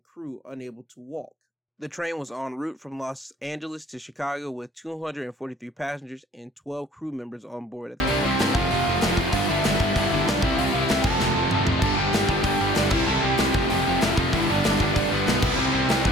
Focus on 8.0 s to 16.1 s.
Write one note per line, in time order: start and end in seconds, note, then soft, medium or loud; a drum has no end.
8.00 8.36 C3 loud
8.00 8.38 G3 medium
8.00 8.40 C4 loud
8.07 8.18 C2 loud
8.07 8.22 C3 medium
8.07 8.22 G3 loud
8.07 8.22 C4 medium
8.07 8.23 D4 medium
8.07 8.23 E4 loud
8.07 8.24 G4 loud
8.07 8.22 D5 medium
8.07 open hi-hat medium
8.23 8.34 C2 medium
8.23 8.40 C3 medium
8.23 8.39 G3 loud
8.23 8.39 C4 loud
8.23 8.54 C4 medium
8.23 8.39 E4 loud
8.23 8.38 G4 loud
8.23 8.52 C5 medium
8.39 8.49 G2 loud
8.39 8.54 C3 medium
8.39 8.55 G3 medium
8.39 8.55 C4 medium
8.39 8.54 E4 medium
8.39 8.54 G4 loud
8.39 snare loud
8.39 open hi-hat medium
8.54 8.64 F1 loud
8.54 8.71 F2 loud
8.54 8.72 C3 loud
8.54 8.71 F3 loud
8.54 8.71 A3 loud
8.54 8.71 C4 loud
8.54 9.14 F4 medium
8.54 8.70 F4 loud
8.54 9.13 F5 loud
8.54 kick loud
8.71 8.80 F1 medium
8.71 8.86 F2 medium
8.71 8.86 C3 medium
8.71 8.87 F3 medium
8.71 8.87 A3 loud
8.71 8.87 C4 loud
8.71 8.87 F4 medium
8.71 open hi-hat medium
8.87 8.96 F1 loud
8.87 9.03 F2 loud
8.87 9.02 C3 loud
8.87 9.02 F3 loud
8.87 9.02 A3 loud
8.87 9.01 C4 loud
8.87 9.01 F4 loud
9.01 9.12 F1 loud
9.01 9.16 F2 medium
9.01 9.16 C3 medium
9.01 9.16 F3 medium
9.01 9.17 A3 medium
9.01 9.17 C4 loud
9.01 9.17 F4 loud
9.01 snare loud
9.01 open hi-hat medium
9.17 9.27 F1 medium
9.17 9.32 F2 medium
9.17 9.32 C3 medium
9.17 9.32 F3 loud
9.17 9.32 A3 medium
9.17 9.33 C4 loud
9.17 9.33 F4 loud
9.17 kick loud
9.32 9.42 G1 loud
9.32 9.49 G2 loud
9.32 9.49 D3 loud
9.32 9.48 G3 medium
9.32 9.48 B3 loud
9.32 9.47 D4 loud
9.32 9.48 F4 medium
9.32 9.48 F5 loud
9.32 kick medium
9.32 open hi-hat medium
9.49 9.58 G1 loud
9.49 9.64 G2 loud
9.49 9.64 D3 medium
9.49 9.65 G3 loud
9.49 9.65 B3 loud
9.49 9.66 D4 loud
9.49 9.93 E4 medium
9.49 9.92 E5 medium
9.64 9.75 G1 loud
9.64 9.81 G2 medium
9.64 9.80 D3 medium
9.64 9.80 G3 medium
9.64 9.79 B3 loud
9.64 9.80 D4 loud
9.64 snare loud
9.64 open hi-hat medium
9.80 9.89 G1 loud
9.80 9.96 G2 medium
9.80 9.95 D3 medium
9.80 9.96 G3 medium
9.80 9.96 B3 loud
9.80 9.97 D4 loud
9.80 kick medium
9.94 10.05 G1 medium
9.94 10.12 G2 loud
9.94 10.12 D3 loud
9.94 10.12 G3 medium
9.94 10.12 B3 loud
9.94 10.25 E4 medium
9.94 10.23 E5 medium
9.94 kick loud
9.94 open hi-hat medium
9.98 10.11 D4 loud
10.12 10.22 G1 loud
10.12 10.26 G2 medium
10.12 10.27 D3 loud
10.12 10.27 G3 loud
10.12 10.27 B3 loud
10.12 10.28 D4 loud
10.27 10.37 B1 loud
10.27 10.42 G2 loud
10.27 10.42 D3 medium
10.27 10.42 G3 medium
10.27 10.42 B3 medium
10.27 10.43 D4 loud
10.27 10.43 D4 medium
10.27 10.42 D5 loud
10.27 snare loud
10.27 open hi-hat medium
10.41 10.52 C2 medium
10.41 10.58 C3 loud
10.41 10.57 G3 loud
10.41 10.57 C4 loud
10.41 10.56 E4 loud
10.41 10.58 E4 medium
10.41 10.56 E5 loud
10.41 kick loud
10.57 10.67 C2 loud
10.57 10.72 C3 medium
10.57 10.72 G3 medium
10.57 10.73 C4 medium
10.57 10.73 E4 loud
10.57 10.65 F4 medium
10.57 10.62 F5 loud
10.57 open hi-hat medium
10.73 10.83 C2 medium
10.73 10.90 C3 medium
10.73 10.89 G3 loud
10.73 10.89 C4 loud
10.73 10.88 E4 loud
10.73 11.02 E4 medium
10.73 11.05 E5 medium
10.89 10.99 C2 loud
10.89 11.03 C3 medium
10.89 11.04 G3 medium
10.89 11.03 C4 loud
10.89 11.04 E4 loud
10.89 snare loud
10.89 open hi-hat medium
11.02 11.14 F1 loud
11.02 11.18 F2 loud
11.02 11.18 C3 medium
11.02 11.18 F3 loud
11.02 11.18 A3 loud
11.02 11.17 C4 loud
11.02 11.64 A4 medium
11.02 11.62 A5 loud
11.02 kick loud
11.02 crash loud
11.19 11.30 F1 loud
11.19 11.32 F2 medium
11.19 11.33 C3 medium
11.19 11.33 F3 medium
11.19 11.34 A3 medium
11.19 11.34 C4 loud
11.19 snare medium
11.34 11.45 F1 loud
11.34 11.49 F2 loud
11.34 11.49 C3 loud
11.34 11.48 F3 loud
11.34 11.48 A3 loud
11.34 11.47 C4 loud
11.49 11.60 F1 medium
11.49 11.63 F2 medium
11.49 11.63 C3 medium
11.49 11.63 F3 medium
11.49 11.64 A3 loud
11.49 11.64 C4 loud
11.49 mid tom loud
11.55 11.84 F3 medium
11.64 11.75 A1 medium
11.64 11.81 F2 medium
11.64 11.80 C3 medium
11.64 11.81 F3 loud
11.64 11.81 A3 loud
11.64 11.81 C4 loud
11.64 floor tom loud
11.69 11.83 F3 loud
11.80 11.92 G1 medium
11.80 11.98 G2 medium
11.80 11.97 D3 medium
11.80 11.97 G3 loud
11.80 11.97 B3 loud
11.80 11.96 D4 loud
11.80 11.98 A5 loud
11.80 kick loud
11.80 crash loud
11.84 12.28 G3 loud
11.84 11.97 A4 medium
11.96 12.08 G1 medium
11.96 12.12 G2 medium
11.96 12.11 D3 medium
11.96 12.12 G3 medium
11.96 12.12 B3 loud
11.96 12.13 D4 loud
11.96 12.42 G4 medium
11.96 12.41 G5 loud
12.13 12.23 G1 loud
12.13 12.28 G2 medium
12.13 12.28 D3 medium
12.13 12.27 G3 loud
12.13 12.27 B3 loud
12.13 12.26 D4 loud
12.13 snare loud
12.13 open hi-hat medium
12.28 12.39 G1 loud
12.28 12.42 G2 loud
12.28 12.43 D3 medium
12.28 12.43 G3 medium
12.28 12.43 B3 loud
12.28 12.43 D4 loud
12.28 kick medium
12.33 12.75 G2 medium
12.42 12.54 G1 medium
12.42 12.60 G2 loud
12.42 12.59 D3 medium
12.42 12.59 G3 medium
12.42 12.59 B3 loud
12.42 12.59 D4 loud
12.42 12.76 G5 medium
12.42 kick loud
12.42 open hi-hat medium
12.46 12.75 G4 medium
12.60 12.70 G1 medium
12.60 12.76 G2 medium
12.60 12.75 D3 medium
12.60 12.76 G3 loud
12.60 12.77 B3 loud
12.60 12.77 D4 loud
12.74 12.87 G1 loud
12.74 12.92 G2 medium
12.74 12.91 D3 medium
12.74 12.91 G3 medium
12.74 12.91 D4 medium
12.74 12.89 D5 medium
12.74 snare loud
12.74 open hi-hat medium
12.78 12.91 B3 loud
12.78 12.92 D4 loud
12.89 13.01 C2 medium
12.89 13.07 C3 loud
12.89 13.08 G3 loud
12.89 13.07 C4 loud
12.89 13.07 E4 medium
12.89 13.07 E5 loud
12.89 kick loud
12.89 crash loud
12.93 13.07 E4 loud
13.06 13.17 C2 loud
13.06 13.22 C3 medium
13.06 13.22 G3 medium
13.06 13.23 C4 medium
13.06 13.24 E4 loud
13.06 13.23 A4 medium
13.06 13.22 A5 loud
13.22 13.33 C2 medium
13.22 13.40 C3 medium
13.22 13.39 G3 loud
13.22 13.38 C4 loud
13.22 13.38 E4 loud
13.22 13.68 G4 medium
13.22 13.68 G5 loud
13.38 13.48 C2 medium
13.38 13.55 C3 medium
13.38 13.55 G3 medium
13.38 13.54 C4 medium
13.38 13.54 E4 loud
13.38 snare loud
13.38 open hi-hat medium
13.44 13.57 C4 medium
13.54 13.64 F1 loud
13.54 13.72 F2 medium
13.54 13.72 C3 medium
13.54 13.72 F3 loud
13.54 13.71 A3 loud
13.54 13.70 C4 loud
13.54 kick loud
13.70 13.81 F1 medium
13.70 13.87 F2 medium
13.70 13.86 C3 medium
13.70 13.87 F3 medium
13.70 13.87 A3 loud
13.70 13.88 C4 medium
13.70 14.01 G4 medium
13.70 14.03 G5 medium
13.70 open hi-hat medium
13.87 13.97 F1 loud
13.87 14.02 F2 loud
13.87 14.02 C3 loud
13.87 14.01 F3 loud
13.87 14.01 A3 loud
13.87 14.01 C4 loud
13.99 14.12 F1 loud
13.99 14.17 F3 loud
13.99 14.18 A3 loud
13.99 14.18 C4 loud
13.99 14.16 E4 medium
13.99 14.17 E5 medium
13.99 snare loud
13.99 open hi-hat medium
14.04 14.17 F2 medium
14.04 14.17 C3 medium
14.17 14.27 F1 medium
14.17 14.32 F2 medium
14.17 14.33 C3 medium
14.17 14.33 F3 loud
14.17 14.33 A3 loud
14.17 14.33 C4 loud
14.17 14.33 F4 medium
14.17 14.32 F5 loud
14.17 kick loud
14.32 14.43 G1 loud
14.32 14.50 G2 loud
14.32 14.49 D3 medium
14.32 14.49 G3 loud
14.32 14.48 B3 loud
14.32 14.48 D4 loud
14.32 14.49 E4 medium
14.32 14.48 E5 loud
14.32 kick medium
14.32 open hi-hat medium
14.48 14.59 G1 medium
14.48 14.63 G2 medium
14.48 14.63 D3 loud
14.48 14.64 G3 medium
14.48 14.64 B3 loud
14.48 14.64 D4 medium
14.48 14.94 D4 medium
14.48 14.92 D5 medium
14.64 14.75 G1 loud
14.64 14.80 G2 medium
14.64 14.80 D3 loud
14.64 14.81 G3 medium
14.64 14.79 B3 loud
14.64 14.79 D4 medium
14.64 snare loud
14.64 open hi-hat medium
14.80 14.89 G1 loud
14.80 14.95 G2 loud
14.80 14.95 D3 medium
14.80 14.96 G3 loud
14.80 14.96 B3 loud
14.80 14.97 D4 loud
14.80 kick medium
14.94 15.06 G1 loud
14.94 15.11 G2 medium
14.94 15.11 D3 loud
14.94 15.11 G3 medium
14.94 15.10 B3 loud
14.94 15.11 D4 medium
14.94 15.11 D5 medium
14.94 kick loud
14.94 open hi-hat medium
14.98 15.10 D4 loud
15.09 15.21 G1 medium
15.09 15.25 G2 loud
15.09 15.25 D3 loud
15.09 15.26 G3 loud
15.09 15.26 B3 loud
15.09 15.56 B3 medium
15.09 15.26 D4 loud
15.09 15.54 B4 loud
15.26 15.37 B1 loud
15.26 15.42 G2 loud
15.26 15.42 D3 loud
15.26 15.42 G3 loud
15.26 15.42 B3 loud
15.26 15.42 D4 loud
15.26 snare loud
15.26 open hi-hat medium
15.31 15.42 G3 medium
15.42 15.52 C2 loud
15.42 15.59 C3 medium
15.42 15.58 G3 loud
15.42 15.58 C4 loud
15.42 15.58 E4 loud
15.42 kick loud
15.42 crash loud
15.57 15.67 C2 medium
15.57 15.72 C3 medium
15.57 15.73 G3 medium
15.57 15.73 C4 medium
15.57 15.73 C4 loud
15.57 15.73 E4 loud
15.57 15.72 C5 medium
15.73 15.84 C2 medium
15.73 15.89 C3 medium
15.73 15.89 G3 loud
15.73 15.88 C4 loud
15.73 16.04 C4 medium
15.73 15.88 E4 loud
15.73 16.06 C5 medium
15.88 16.07 C2 loud
15.88 16.04 C3 medium
15.88 16.03 G3 medium
15.88 16.05 C4 loud
15.88 16.05 E4 medium
15.88 snare loud
15.88 open hi-hat medium
16.04 16.12 G1 loud
16.04 16.12 G2 loud
16.04 16.12 D3 loud
16.04 16.12 G3 loud
16.04 16.12 B3 loud
16.04 16.12 B3 medium
16.04 16.12 D4 loud
16.04 16.12 B4 medium
16.04 kick loud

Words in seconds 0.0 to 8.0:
crew unable to walk. The train was en route from Los Angeles to Chicago with 243 passengers and 12 crew members on board at